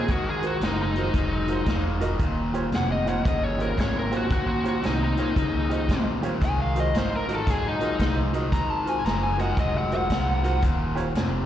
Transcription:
Already playing: G#4
0.08 G#1 G#2 D#3 F#4, kick, closed hi-hat
0.30 G#4
0.42 F4 F#4 A#4 C5, closed hi-hat
0.47 F#4
0.61 F#1 G#2 F3 D#4, snare, closed hi-hat
0.82 D#4
0.96 G#2 D#3 F4 F#4 A#4 C5, closed hi-hat
1.14 F1 G#2 F#3, kick, closed hi-hat
1.48 F4 F#4 A#4 C5, closed hi-hat
1.66 E1 G#2 F3, kick, snare, closed hi-hat
2.00 G#2 D#3 F4 F#4 A#4 D#5, closed hi-hat
2.19 D#1 D#2 A#2, kick, closed hi-hat
2.53 F4 G4 C5 C#5, closed hi-hat
2.72 F1 D#2 C3 F#5, snare, closed hi-hat
2.92 D#5
3.06 D#2 A#2 F4 G4 C5 C#5 F#5, closed hi-hat
3.24 G1 D#2 C#3 D#5, kick, closed hi-hat
3.44 C#5
3.57 F4 G4 A#4 C5 C#5, closed hi-hat
3.76 G#1 D#2 C3, kick, closed hi-hat
3.80 C#5, snare
3.99 A#4
4.10 D#2 A#2 F4 G4 C5 C#5, closed hi-hat
4.16 F#4
4.29 A#1 D#2 A#2, kick, closed hi-hat
4.33 F#4
4.49 F#4
4.64 F4 G4 C5 C#5, muted upright bass stroke, closed hi-hat
4.69 F#4
4.82 C2 D#2 C3 D#4, snare, closed hi-hat
5.04 D#4
5.17 D#2 A#2 F4 G4 C5 C#5, muted upright bass stroke, closed hi-hat
5.34 C#2 D#2 C#3, kick, closed hi-hat
5.69 F4 G4 C5 D#5, closed hi-hat
5.87 A#1 D#2 C3, kick, snare, closed hi-hat
6.21 D#2 A#2 F4 G4 C5 C#5, closed hi-hat
6.40 C2 G#2 D#3, kick, closed hi-hat
6.45 G#5
6.61 F5
6.75 F4 F#4 A#4 C5, closed hi-hat
6.80 D#5
6.94 G#1 G#2 F3 C5, snare, closed hi-hat
7.16 A#4
7.27 G#2 D#3 F4 F#4 A#4 D#5, closed hi-hat
7.35 A4
7.47 A#1 G#2 F#3 G#4, kick, snare, closed hi-hat
7.68 D#4
7.80 F4 F#4 A#4 D#5, closed hi-hat
7.99 C2 G#2 F3, kick, snare, closed hi-hat
8.33 G#2 D#3 F4 F#4 A#4 D#5, closed hi-hat
8.52 G#1 G#2 D#3 A#5, kick, closed hi-hat
8.70 A5
8.85 F4 F#4 A#4 C5 G#5, closed hi-hat
9.04 F#1 G#2 F3 A#5, snare, closed hi-hat
9.23 G#5
9.37 G#2 D#3 F4 F#4 A#4 D#5 F#5, closed hi-hat
9.57 F1 G#2 F#3 D#5, kick, closed hi-hat
9.78 F#5
9.91 F4 F#4 A#4 C5 F#5, closed hi-hat
10.10 C2 G#2 F3, kick, snare, closed hi-hat
10.43 G#2 D#3 F4 F#4 A#4 C5, closed hi-hat
10.61 D#1 D#2 A#2, kick, closed hi-hat
10.95 F4 G4 C5 C#5, closed hi-hat
11.15 F1 D#2 C3, snare, closed hi-hat

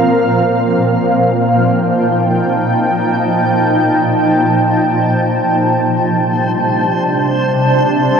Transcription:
Already playing: A#2 F3 C4 A#4 F5
0.93 G5
1.14 D#4
1.25 A5
5.67 C3 C5 C6
5.83 G3
6.01 D4
7.12 E5

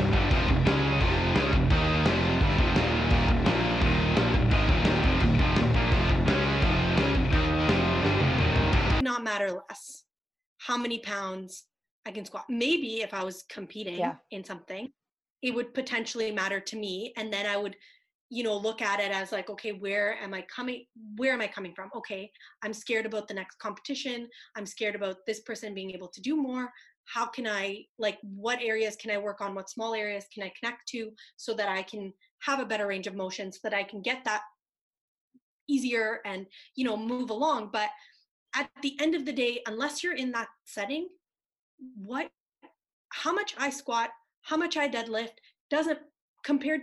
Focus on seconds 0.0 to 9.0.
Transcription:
Already playing: C1 C2 G2
0.13 G1 G2 D3 G3, kick
0.31 F1 F2 C3 F3, kick, crash
0.48 F1 F2 C3, kick
0.65 C#2 C#3 G#3 C#4, snare, crash
1.00 F1 F2 C3 F3, kick, crash
1.10 snare
1.35 C#2 C#3 G#3 C#4, snare, crash
1.53 F1 F2 C3, kick
1.70 D#2 D#3 A#3 D#4, kick, crash
2.05 F1 F2 C3 F3, snare, crash
2.41 G1 G2 D3 G3, kick, crash
2.50 snare
2.58 F1 F2 C3 F3, kick
2.76 D#1 D#2 A#2 D#3, snare, crash
3.10 D#1 D#2 A#2 D#3, kick, crash
3.28 D#1 D#2 A#2, kick
3.46 A#1 A#2 F3 A#3, snare, crash
3.81 D#1 D#2 A#2 D#3, kick, crash
3.90 snare
4.16 A#1 A#2 F3 A#3, snare, crash
4.34 D#1 D#2 A#2, kick
4.51 G#1 G#2 D#3 G#3, kick, crash
4.68 D#1 D#2 A#2 D#3, kick
4.85 snare, crash
5.04 F1 F2 C3 F3, kick
5.20 D#1 D#2 A#2, kick, crash
5.39 F1 F2 C3 F3, kick
5.56 D#1 D#2 A#2, snare, crash
5.74 A#1 A#2 F3 A#3, kick
5.91 F1 F2 C3 F3, kick, crash
6.09 F1 F2 C3, kick
6.27 C#2 C#3 G#3 C#4, snare, crash
6.62 F1 F2 C3 F3, kick, crash
6.97 C#2 C#3 G#3 C#4, snare, crash
7.15 F1 F2 C3, kick
7.32 D#2 D#3 A#3 D#4, kick, crash
7.69 F1 F2 C3 F3, snare, crash
8.03 G1 G2 D3 G3, snare
8.20 F1 F2 C3 F3, high tom
8.38 D#1 D#2 A#2 D#3, mid tom
8.56 floor tom
8.73 C1 C2 G2 C3, kick, ride
8.90 G#1 G#2 D#3 G#3, kick, ride

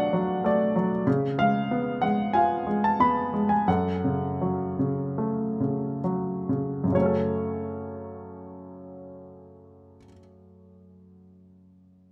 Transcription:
Already playing: B2 F#3 A3 D4 D5 F5 F#5
0.13 F#3
0.44 A3 D5
0.76 F#3
1.07 C#3
1.38 G#3 F5
1.71 B3
2.02 G#3 F#5
2.33 F4 F5 G#5
2.67 G#3
2.84 A5
3.00 B3 B5
3.34 G#3
3.49 G#5
3.68 F#2 A4 F#5
4.04 C#3
4.41 F#3
4.79 C#3
5.18 A3
5.60 C#3
6.04 F#3
6.49 C#3
6.84 F#2
6.88 C#3
6.92 F#3 C#5
6.97 A3
7.01 C#4
7.06 A4

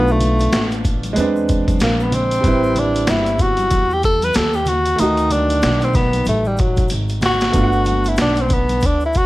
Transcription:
Already playing: B1 A3 B3 D4 F4
0.08 shaker
0.12 A3
0.20 closed hi-hat, high conga, low conga, shaker
0.39 closed hi-hat, shaker
0.52 A1, snare, closed hi-hat, shaker
0.71 closed hi-hat, shaker
0.84 kick, closed hi-hat, low conga, shaker
1.03 closed hi-hat, high conga, shaker
1.13 E2 G#3 B4, closed hi-hat, high conga, shaker
1.18 C4 D4
1.36 shaker
1.48 kick, closed hi-hat, shaker
1.68 kick, closed hi-hat, high conga, shaker
1.80 A#1 A#3, snare, closed hi-hat, shaker
2.00 B3, shaker
2.12 C4, closed hi-hat, low conga, shaker
2.31 closed hi-hat, shaker
2.41 A1 G3 B4, kick, closed hi-hat, shaker
2.45 C4 E4
2.63 shaker
2.75 D4, closed hi-hat, high conga, low conga, shaker
2.94 closed hi-hat, shaker
3.07 G1 E4, snare, closed hi-hat, shaker
3.26 closed hi-hat, shaker
3.38 F#4, kick, closed hi-hat, low conga, shaker
3.57 closed hi-hat, high conga, shaker
3.71 E2, kick, closed hi-hat, high conga, shaker
3.90 G4, shaker
4.02 A4, kick, closed hi-hat, shaker
4.22 B4, closed hi-hat, high conga, shaker
4.33 D#2 A4, snare, closed hi-hat, shaker
4.53 G4, shaker
4.66 F#4, closed hi-hat, low conga, shaker
4.86 closed hi-hat, shaker
4.96 D2 D#3 A3 D#4, closed hi-hat, shaker
5.02 F#4
5.17 closed hi-hat, shaker
5.30 D4, closed hi-hat, high conga, low conga, shaker
5.49 closed hi-hat, shaker
5.62 B1, snare, closed hi-hat, shaker
5.81 C4, closed hi-hat, shaker
5.94 B3, kick, snare, closed hi-hat, low conga, shaker
6.13 closed hi-hat, high conga, shaker
6.25 A1 A3, closed hi-hat, high conga, shaker
6.45 G3, shaker
6.57 F#3, kick, closed hi-hat, shaker
6.76 kick, closed hi-hat, high conga, shaker
6.88 G#1, closed hi-hat, shaker
7.08 closed hi-hat, shaker
7.21 snare, closed hi-hat, low conga, shaker
7.25 F#4
7.40 snare, closed hi-hat, shaker
7.50 A3 B3, kick, closed hi-hat, shaker
7.55 G1 D4 F4
7.63 F#5
7.72 shaker
7.85 closed hi-hat, high conga, low conga, shaker
8.04 closed hi-hat, shaker
8.09 E4
8.16 B1, snare, closed hi-hat, shaker
8.22 D4
8.36 closed hi-hat, shaker
8.41 C4
8.48 kick, closed hi-hat, low conga, shaker
8.54 B3
8.69 closed hi-hat, high conga, shaker
8.80 D2, kick, closed hi-hat, high conga, shaker
8.86 D4
9.00 shaker
9.06 E4
9.13 kick, closed hi-hat, shaker
9.17 F#4

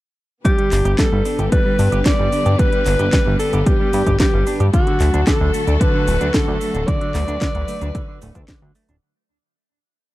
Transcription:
0.45 D3 G3 B3 G4 B4, kick, closed hi-hat, cabasa
0.58 G3, closed hi-hat
0.72 G1 D4, clap, open hi-hat, cabasa
0.85 G1 G4, closed hi-hat, cabasa
0.99 G3 A4, kick, snare, clap, closed hi-hat, cabasa
1.12 G1 G3
1.25 D4, open hi-hat, cabasa
1.39 G1 G4, closed hi-hat, cabasa
1.52 G3 B4, kick, closed hi-hat, cabasa
1.66 G3
1.79 G2 D4, open hi-hat, cabasa
1.92 G1 G4, closed hi-hat, cabasa
2.06 G3 D5, kick, snare, clap, closed hi-hat, cabasa
2.19 G1 G3
2.32 D4, open hi-hat, cabasa
2.46 G2 G4, closed hi-hat, cabasa
2.59 G3 B4, kick, closed hi-hat, cabasa
2.73 G3, closed hi-hat
2.86 G1 D4, clap, open hi-hat, cabasa
2.99 G1 G4, closed hi-hat, cabasa
3.13 G3, kick, snare, clap, closed hi-hat, cabasa
3.26 G1 G3
3.39 D4 A4, open hi-hat, cabasa
3.53 G1 G4, closed hi-hat, cabasa
3.66 G3 G4, kick, closed hi-hat, cabasa
3.80 G3
3.93 G2 D4, open hi-hat, cabasa
4.06 G1 G4, kick, closed hi-hat, cabasa
4.20 G3 G4, kick, snare, clap, closed hi-hat, cabasa
4.33 G1 G3
4.47 D4, open hi-hat, cabasa
4.60 G2 G4, closed hi-hat, cabasa
4.73 D3 F#3 A3 F#4 A4, kick, closed hi-hat, cabasa
4.87 D3, closed hi-hat
5.00 D2 A3, clap, open hi-hat, cabasa
5.14 D2 D4, closed hi-hat, cabasa
5.27 D3 A4, kick, snare, clap, closed hi-hat, cabasa
5.41 D2 D3
5.54 A3, open hi-hat, cabasa
5.67 D2 D4, closed hi-hat, cabasa
5.80 D3 B4, kick, closed hi-hat, cabasa
5.94 D3
6.07 D1 A3, open hi-hat, cabasa
6.21 D2 D4, closed hi-hat, cabasa
6.34 D3 A4, kick, snare, clap, closed hi-hat, cabasa
6.48 D2 D3
6.61 A3, open hi-hat, cabasa
6.74 D1 D4, closed hi-hat, cabasa
6.88 D3 B4 D5, kick, closed hi-hat, cabasa
7.01 D3, closed hi-hat
7.15 D2 A3, clap, open hi-hat, cabasa
7.28 D2 D4, closed hi-hat, cabasa
7.41 D3, kick, snare, clap, closed hi-hat, cabasa
7.55 D2 D3, closed hi-hat
7.68 A3, open hi-hat, cabasa
7.82 D2 D4, closed hi-hat, cabasa
7.95 D3, kick, closed hi-hat, cabasa
8.08 D3
8.22 D1 A3, open hi-hat, cabasa
8.35 D2 D4, kick, closed hi-hat, cabasa
8.48 D3, kick, snare, clap, closed hi-hat, cabasa
8.62 D2 D3
8.75 A3, open hi-hat, cabasa
8.89 D1 D4, closed hi-hat, cabasa

